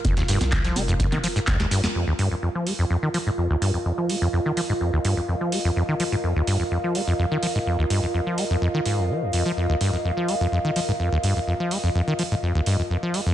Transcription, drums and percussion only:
0.05 kick, closed hi-hat, high conga, shaker
0.17 snare, closed hi-hat
0.28 snare, closed hi-hat, open hi-hat, shaker
0.41 snare, closed hi-hat, high conga, shaker
0.52 kick, snare, clap, closed hi-hat, shaker
0.65 snare, closed hi-hat
0.76 closed hi-hat, open hi-hat, high conga, shaker
0.88 closed hi-hat, shaker
1.00 kick, closed hi-hat, shaker
1.12 clap, closed hi-hat, high conga
1.24 closed hi-hat, open hi-hat, shaker
1.36 snare, closed hi-hat, shaker
1.47 kick, snare, clap, closed hi-hat, high conga, shaker
1.60 snare, closed hi-hat
1.71 snare, closed hi-hat, open hi-hat, shaker
1.84 snare, closed hi-hat, high conga, shaker
2.19 open hi-hat
2.67 open hi-hat
3.14 open hi-hat
3.62 open hi-hat
4.09 open hi-hat
4.57 open hi-hat
5.05 open hi-hat
5.52 open hi-hat
6.00 open hi-hat
6.47 open hi-hat
6.95 open hi-hat
7.43 open hi-hat
7.90 open hi-hat
8.38 open hi-hat
8.86 open hi-hat
9.33 open hi-hat
9.81 open hi-hat
10.28 open hi-hat
10.76 open hi-hat
11.23 open hi-hat
11.71 open hi-hat
12.19 open hi-hat
12.66 open hi-hat
13.14 open hi-hat

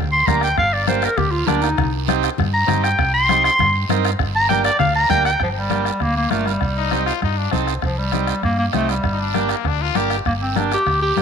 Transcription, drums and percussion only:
0.27 bombo low, bombo rim, high conga, short guiro
0.41 bombo rim, short guiro
0.58 bombo low, bombo rim, high conga, long guiro
0.88 bombo rim, high conga, short guiro
1.02 bombo rim, short guiro
1.17 bombo low, bombo rim, high conga, low conga, long guiro
1.47 bombo rim, high conga, short guiro
1.62 bombo rim, short guiro
1.77 bombo low, bombo rim, high conga, low conga, long guiro
2.08 bombo rim, high conga, short guiro
2.23 bombo rim, short guiro
2.38 bombo low, bombo rim, high conga, low conga, long guiro
2.68 bombo rim, high conga, low conga, short guiro
2.84 bombo rim, short guiro
2.99 bombo low, bombo rim, high conga, long guiro
3.29 bombo rim, high conga, short guiro
3.44 bombo rim, short guiro
3.59 bombo low, bombo rim, high conga, low conga, long guiro
3.89 bombo rim, high conga, short guiro
4.05 bombo rim, short guiro
4.19 bombo low, bombo rim, high conga, long guiro
4.49 bombo rim, high conga, short guiro
4.64 bombo rim, short guiro
4.79 bombo low, bombo rim, high conga, low conga, long guiro
5.10 bombo low, bombo rim, high conga, short guiro
5.25 bombo rim, short guiro
5.40 bombo low, bombo rim, high conga, long guiro
5.70 bombo rim, high conga, short guiro
5.85 bombo rim, short guiro
6.00 bombo low, bombo rim, high conga, long guiro
6.31 bombo rim, high conga, short guiro
6.46 bombo rim, short guiro
6.61 bombo low, bombo rim, high conga, long guiro
6.91 bombo rim, high conga, short guiro
7.06 bombo rim, short guiro
7.22 bombo low, bombo rim, high conga, long guiro
7.51 bombo low, bombo rim, high conga, short guiro
7.67 bombo rim, short guiro
7.82 bombo low, bombo rim, high conga, long guiro
8.12 bombo rim, high conga, short guiro
8.27 bombo rim, short guiro
8.43 bombo low, bombo rim, high conga, long guiro
8.73 bombo rim, high conga, short guiro
8.89 bombo rim, short guiro
9.04 bombo low, bombo rim, high conga, long guiro
9.34 bombo rim, high conga, short guiro
9.49 bombo rim, short guiro
9.65 bombo low, bombo rim, high conga, long guiro
9.95 bombo rim, high conga, short guiro
10.10 bombo rim, short guiro
10.25 bombo low, bombo rim, high conga, long guiro
10.56 bombo rim, high conga, short guiro
10.72 bombo rim, short guiro
10.86 bombo low, bombo rim, high conga, long guiro
11.17 bombo rim, high conga, short guiro

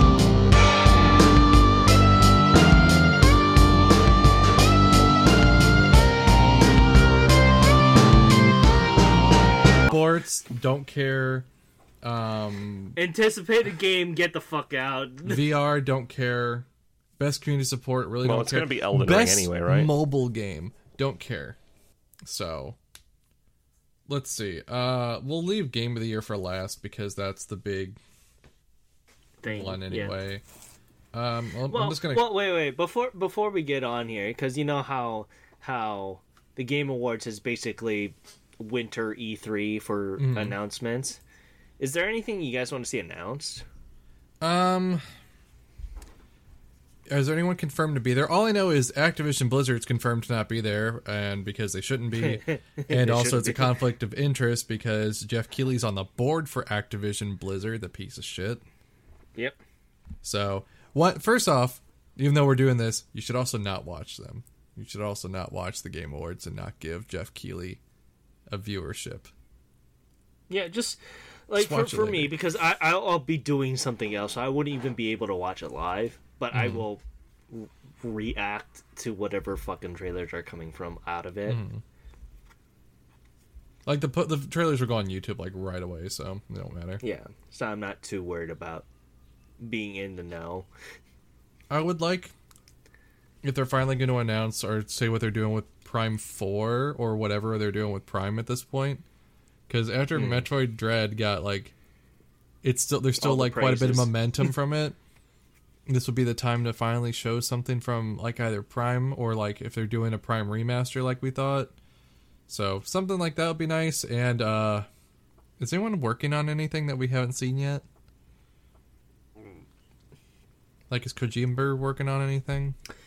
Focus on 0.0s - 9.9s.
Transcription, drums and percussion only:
0.01 kick
0.18 closed hi-hat, high conga, low conga
0.52 kick, crash
0.86 kick, closed hi-hat
1.03 high conga
1.19 snare, closed hi-hat
1.37 kick
1.53 kick, closed hi-hat, low conga
1.88 closed hi-hat
2.22 closed hi-hat, high conga
2.39 low conga
2.55 snare, closed hi-hat
2.72 kick
2.89 closed hi-hat, high conga, low conga
3.22 kick, closed hi-hat
3.57 kick, closed hi-hat
3.74 high conga
3.90 snare, closed hi-hat
4.07 kick
4.24 kick, closed hi-hat, low conga
4.42 snare
4.58 closed hi-hat
4.92 closed hi-hat, high conga
5.09 low conga
5.26 snare, closed hi-hat
5.43 kick
5.60 closed hi-hat, high conga, low conga
5.94 kick, closed hi-hat
6.27 kick, closed hi-hat
6.44 high conga
6.61 snare, closed hi-hat
6.78 kick
6.95 kick, closed hi-hat, low conga
7.29 closed hi-hat
7.62 closed hi-hat, high conga
7.80 low conga
7.96 snare, closed hi-hat
8.13 kick
8.30 closed hi-hat, low conga
8.63 kick, snare
8.81 high conga
8.97 snare
9.14 high conga
9.31 snare
9.64 snare, low conga

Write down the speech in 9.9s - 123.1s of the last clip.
sports. Don't care. Um, Anticipated game, get the fuck out. VR. Don't care. Best community support. Really Well, don't it's care. gonna be Elden Ring anyway, right? Mobile game. Don't care. So, let's see. Uh, we'll leave game of the year for last because that's the big Thing. one yeah. anyway. Um, well, Well, I'm just gonna. well, wait, wait. Before before we get on here, because you know how how the Game Awards is basically winter E3 for Mm-hmm. announcements. Is there anything you guys want to see announced? Um, is there anyone confirmed to be there? All I know is Activision Blizzard's confirmed to not be there, and because they shouldn't be, and also it's a conflict of interest because Jeff Keighley's on the board for Activision Blizzard, the piece of shit. Yep. So, what? First off, even though we're doing this, you should also not watch them. You should also not watch the Game Awards and not give Jeff Keighley a viewership. Yeah, just like Just for, for me because I I'll, I'll be doing something else. I wouldn't even be able to watch it live, but I Mm-hmm. will react to whatever fucking trailers are coming from out of it. Mm-hmm. Like the the trailers were going on YouTube like right away, so it don't matter. Yeah, so I'm not too worried about being in the know. I would like if they're finally going to announce or say what they're doing with Prime 4 or whatever they're doing with Prime at this point. Because after Metroid Dread got like, it's still there's still All the like quite a bit of momentum from it. This would be the time to finally show something from like either Prime or like if they're doing a Prime remaster like we thought. So something like that would be nice. And uh is anyone working on anything that we haven't seen yet? Like is Kojima working on anything?